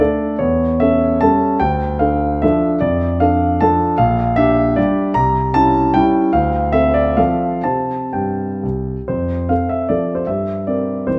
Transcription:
0.00 A3 D4 A4 D5
0.39 E2 C#5
0.80 C#4 A4 E5
1.21 G3 C#4 A4 A5
1.60 D2 G5
1.99 D4 A4 F5
2.42 F3 D4 A4 E5
2.81 F2 D5
3.20 D4 A4 F5
3.61 F3 D4 A4 A5
3.98 A#1 F5
4.36 D4 G4 E5
4.76 G3 D4 G4 D5
5.14 C2 A#5
5.54 C#4 E4 A5
5.94 G3 C#4 E4 G5
6.33 D2 F5
6.72 C4 A4 E5
6.94 D5
7.17 F3 C4 A4 F5
7.64 C3 C4 C5 A5
8.13 G2 G5
8.63 C2
9.08 F2 C5
9.49 C4 A4 F5
9.69 E5
9.89 F3 C4 A4 D5
10.15 C5
10.27 G2 E5
10.67 C4 A#4 D5
11.07 E3 C4 A#4 C5

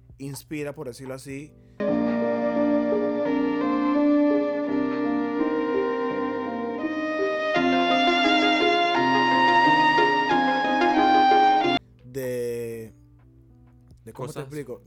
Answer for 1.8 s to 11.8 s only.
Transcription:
Already playing: C3 G#3 D#4 G#4
1.88 A#1 A#3 D5
2.22 A#3
2.56 D4
2.92 G#4
3.25 F2 D4 A#4
3.61 A#3 C5
3.94 D4 D5
4.30 G#4
4.67 C2 D4 A#4
5.04 A#3
5.39 C4 D#4
5.74 G4
6.10 G2
6.45 A#3
6.82 D#4 D#5
7.19 G4
7.55 F2 F4 F5
7.72 C5
7.90 C4 D4 D#5
8.07 F4
8.24 D#4 G#4
8.42 G#4
8.60 F4 G#4
8.94 C3 F4 A#5
9.15 G#4
9.31 C4 C5
9.48 F4
9.64 D#3 D4 C5
9.80 D#5
9.98 F4 G#4
10.29 F2 C4 F4 G#5
10.48 C5
10.64 C4 D#4 D#5
10.81 F4
10.96 D#4 F4 G#4 G5
11.14 G#4
11.28 D#4 F4 G#4
11.63 C3 D4 F4 F5

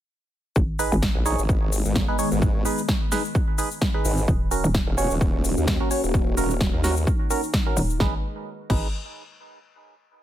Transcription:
0.56 G#1 D#3 G#3 B3, kick, shaker
0.79 D#4 G#4 B4, open hi-hat, shaker
0.92 G#1, shaker
1.02 kick, snare, shaker
1.15 A#1
1.26 D#4 G#4 C#5, open hi-hat, shaker
1.39 G#1, shaker
1.49 kick, shaker
1.72 open hi-hat, shaker
1.85 G#1, shaker
1.96 kick, snare, shaker
2.08 D#4 G#4 B4
2.19 D#4 G#4 C#5, open hi-hat, shaker
2.32 G#1, shaker
2.42 kick, shaker
2.65 D#4 G#4 B4, open hi-hat, shaker
2.78 shaker
2.89 kick, snare, shaker
3.12 D#4 G#4 B4, snare, open hi-hat, shaker
3.25 shaker
3.35 kick, shaker
3.58 D#4 G#4 B4, open hi-hat, shaker
3.71 shaker
3.82 kick, snare, shaker
3.94 D#4 G#4 B4
4.05 G#1, open hi-hat, shaker
4.18 shaker
4.28 D#1 A#3 C#4 F#4, kick, shaker
4.51 C#4 F#4 A#4, open hi-hat, shaker
4.64 D#1, shaker
4.75 kick, snare, shaker
4.87 E1
4.98 C#4 F#4 C#5, open hi-hat, shaker
5.11 D#1, shaker
5.21 kick, shaker
5.44 open hi-hat, shaker
5.57 D#2, shaker
5.68 kick, snare, shaker
5.80 C#4 F#4 A#4
5.91 C#4 F#4 C#5, open hi-hat, shaker
6.04 D#1, shaker
6.14 D#4, kick, shaker
6.37 D#1 C#4 F#4 A#4, open hi-hat, shaker
6.50 shaker
6.61 kick, snare, shaker
6.74 D#2
6.84 C#4 F#4 A#4, snare, open hi-hat, shaker
6.97 shaker
7.07 kick, shaker
7.30 C#4 F#4 A#4, open hi-hat, shaker
7.43 shaker
7.54 kick, snare, shaker
7.66 C#4 F#4 A#4
7.77 D#1, open hi-hat, shaker
7.90 shaker
8.00 G#1 G#3 D#4 G#4 B4 D#5, kick, snare
8.70 G#1 D#4 G#4 B4, kick, crash

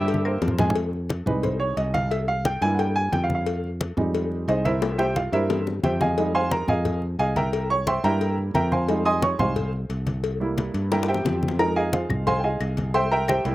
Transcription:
Already playing: G2 G3 G4 E5 G5
0.08 cowbell
0.14 high conga
0.25 A#3 A#4 C5, claves
0.42 F2, cowbell, low bongo
0.48 low conga
0.58 G#3 G#4 G#5, low bongo, low conga
0.70 low conga
0.75 cowbell
0.93 high conga
1.09 cowbell, high conga
1.26 C2 G3 G#3 D#4 B4, high conga, low conga
1.43 C5, cowbell, high conga, low conga
1.60 C#5, high conga
1.77 C2 D#5, cowbell, high conga
1.94 F5, cowbell, high conga
2.11 E5, cowbell, high conga
2.28 F5, high conga
2.45 G5, cowbell, high conga
2.61 G2 G3 A#3 E4 G#5, cowbell
2.74 F#5
2.79 G5, cowbell, high conga
2.96 G#5, high conga
3.12 F2 G5, cowbell, high conga
3.24 F5
3.30 high conga
3.35 F5
3.46 cowbell, high conga
3.64 high conga
3.81 cowbell, high conga
3.97 F2 G3 G#3 D#4, high conga, low conga
4.14 cowbell, high conga
4.32 high conga
4.48 C2 D#4 G#4 C5 D#5, cowbell, high conga
4.65 E4 A#4 C5 E5, cowbell, high conga
4.82 cowbell, high bongo
4.98 G4 C5 E5 G5, high bongo, high conga
5.16 F4 F5, cowbell, high conga
5.32 G2 G3 A#3 E4 A#4 C5 E5, cowbell
5.50 cowbell, low bongo, high conga
5.67 low bongo, high conga
5.83 F2 G4 C5 E5 G5, cowbell, low bongo, high conga
6.01 G#4 D#5 F5 G#5, low bongo, high conga
6.17 G3 G#3 D#4, cowbell, high conga
6.35 C5 F5 G#5 C6, high conga
6.51 A#4 A#5, cowbell, high conga
6.68 F2 G#4 D#5 F5 G#5, high conga, low conga
6.85 cowbell, high conga, low conga
7.02 high conga
7.19 C2 G#4 D#5 F5 G#5, cowbell, high conga
7.36 A#4 E5 G5 A#5, cowbell, high conga
7.53 cowbell, high conga
7.70 C#5 C#6, high conga
7.87 C5 E5 G5 C6, cowbell, high conga
8.04 G2 G3 A#3 E4 A#4 E5 G5 A#5, cowbell
8.21 cowbell, high conga
8.38 high conga
8.54 F2 A#4 E5 G5 A#5, cowbell, high conga
8.72 C5 F5 G#5 C6, high conga
8.88 G3 G#3 D#4, cowbell, high conga
9.05 D#5 G#5 C6 D#6, high conga
9.22 C#5 C#6, cowbell, high conga
9.39 C2 G3 G#3 D#4 C5 F5 G#5 C6, high conga, low conga
9.56 cowbell, high conga, low conga
9.73 high conga
9.89 C2, cowbell, high conga
10.07 cowbell, high conga
10.24 cowbell, high conga
10.40 G3 A#3 E4, high conga
10.58 cowbell, high conga
10.74 G2, cowbell
10.91 G3 A#3 E4 A#4 E5 G5 A#5, cowbell, high bongo, high conga
11.03 high bongo
11.08 G4 C5 E5 G5, high conga
11.14 low bongo
11.25 F2, cowbell, low bongo, high conga
11.43 high conga
11.48 low bongo
11.59 F3 G#3 D#4 A#4 A#5, cowbell, high conga, claves
11.76 G#4 D#5 F5 G#5, high conga
11.93 F4 G#4 C5 F5, cowbell, high conga
12.09 C2, high conga, low conga, claves
12.27 C5 F5 G#5 C6, cowbell, high conga, low conga
12.39 G5
12.44 G#4 D#5 F5 G#5, high conga
12.60 C2, cowbell, high conga, claves
12.77 cowbell, high conga
12.94 C5 E5 G5 C6, cowbell, high conga
13.11 A#4 E5 G5 A#5, high conga
13.28 G4 C5 E5 G5, cowbell, high conga, claves
13.45 C2 G3 A#3 E4, cowbell

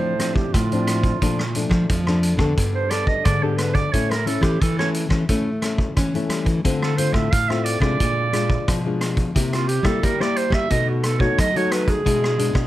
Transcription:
Already playing: A2 F3 C4 D4 C5
0.19 F3 C4 D4, cross-stick, closed hi-hat
0.35 G4, kick
0.53 A2 F4, kick, cross-stick, closed hi-hat
0.72 F3 C4 D4, closed hi-hat
0.87 cross-stick, closed hi-hat
1.03 kick, closed hi-hat
1.22 A#2 F3 A3 D4, kick, closed hi-hat
1.39 cross-stick
1.55 F3 A3 D4, closed hi-hat
1.69 F3, kick, cross-stick
1.89 F2 F3, kick, closed hi-hat
2.07 F3 A3 D4, cross-stick
2.23 closed hi-hat
2.37 D3 B3 D4 A4, kick, cross-stick
2.57 G2 G3, kick, closed hi-hat
2.75 C5
2.90 B3 D4 A4 D5, cross-stick, closed hi-hat
3.07 D#5, kick
3.24 G#2 D3 D5, kick, cross-stick, closed hi-hat
3.42 B3 D4 G4 A4
3.57 B4, cross-stick, closed hi-hat
3.74 D5, kick, closed hi-hat
3.92 A2 A3 C#4 E4 C#5, kick, closed hi-hat
4.11 A#4, cross-stick, closed hi-hat
4.26 A3 C#4 E4 A4, closed hi-hat
4.41 E3 G4, kick, cross-stick, closed hi-hat
4.61 E3 A4, kick, closed hi-hat
4.79 A3 C#4 E4 C#5, cross-stick
4.94 closed hi-hat
5.09 E3 A3 C#4 E4, kick, cross-stick
5.29 A2 A3 C#4 E4, kick, closed hi-hat
5.62 A3 C#4 E4, cross-stick, closed hi-hat
5.78 kick
5.97 E3 C#4, kick, cross-stick, closed hi-hat
6.14 A3 C#4 E4, closed hi-hat
6.29 G3, cross-stick, closed hi-hat
6.45 E3, kick, closed hi-hat
6.65 D3 A3 C4 F4, kick, closed hi-hat
6.83 A4, cross-stick
6.97 A3 C4 F4 C5, closed hi-hat
7.13 A2 E5, kick, cross-stick
7.32 A2 F5, kick, closed hi-hat
7.49 A3 C4 F4 E5, cross-stick
7.64 D5, closed hi-hat
7.80 C3 G#3 D4 F4 D5, kick, cross-stick
8.00 A#2, kick, closed hi-hat
8.33 G#3 D4 F4, cross-stick, closed hi-hat
8.50 kick
8.68 B2 F3, kick, cross-stick, closed hi-hat
8.86 G#3 D4 F4
9.01 cross-stick, closed hi-hat
9.17 kick, closed hi-hat
9.35 C3 A#3 E4 G4, kick, closed hi-hat
9.53 F4, cross-stick, closed hi-hat
9.68 G4, closed hi-hat
9.83 G3 A#3 E4 G4 A4, kick, cross-stick, closed hi-hat
10.03 G3 A#4, kick, closed hi-hat
10.20 A#3 E4 G4 D5, cross-stick
10.36 C5, closed hi-hat
10.50 G3 E5, kick, cross-stick
10.70 B2 A3 D#4 F#4 D#5, kick, closed hi-hat
10.89 F#4
11.04 A4, cross-stick, closed hi-hat
11.20 A3 D#4 F#4 C#5, kick
11.38 F#3 D#5, kick, cross-stick, closed hi-hat
11.56 A3 D#4 F#4 C#5, closed hi-hat
11.72 B4, cross-stick, closed hi-hat
11.88 G#4, kick, closed hi-hat
12.05 B2 G#3 D4 E4, kick, closed hi-hat
12.24 cross-stick
12.38 G#3 D4 E4, closed hi-hat
12.53 B2, kick, cross-stick

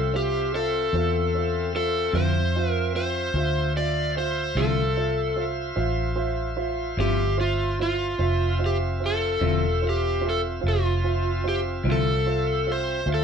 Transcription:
Already playing: C2 C4 F4 A4 E5
0.13 F4 G4 C5 E5
0.54 F4 A4 C5 E5
0.93 E2 F4 C5 E5
1.35 F4 C5 E5
1.75 F4 A4 C5 E5
2.12 F2 D3 F3 C4 E4 F4 C5 E5
2.56 F4 C5 E5
2.70 A#4
2.95 F4 C5 E5
3.33 D2 F4 C5 E5
3.76 F4 C5 D5 E5
4.16 F4 C5 E5
4.55 C2 D3 F3 C4 E4 F4 A4 C5 E5
4.97 F4 C5 E5
5.36 F4 C5 E5
5.76 A1 F4 C5 E5
6.15 F4 C5 E5
6.56 F4 C5 E5
6.97 G1 D3 F3 C4 E4 F4 G4 C5 E5
7.37 F4 C5 E5
7.79 F4 C5 E5
8.17 F1 C4 F4 C5 E5
8.59 F4 C5 E5
8.66 G4
9.00 F4 C5 E5
9.06 A4
9.39 E1 D3 F3 C4 E4 F4 C5 E5
9.82 F4 C5 E5
9.89 G4
10.21 F4 C5 E5
10.29 A4
10.61 F1 F4 C5 E5
10.68 F4
11.03 F4 C5 E5
11.44 F4 C5 E5
11.49 G4
11.83 C2 D3 F3 C4 E4 F4 C5 E5
11.92 A4
12.26 F4 C5 E5
12.67 F4 C5 E5
12.72 C5
13.06 D2 F4 C5 E5
13.14 A4

